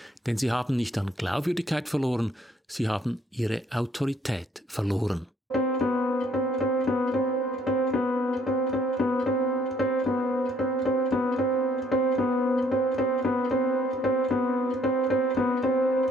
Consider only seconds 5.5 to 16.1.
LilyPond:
\new Staff \with { instrumentName = "Felt piano" } { \time 4/4 \key c \major \tempo 4 = 113 c'8 b4 c'8 c'8 b8 c'4 | c'8 b4 c'8 c'8 b8 c'4 | c'8 b4 c'8 c'8 b8 c'4 | c'8 b4 c'8 c'8 b8 c'4 |
c'8 b4 c'8 c'8 b8 c'4 | }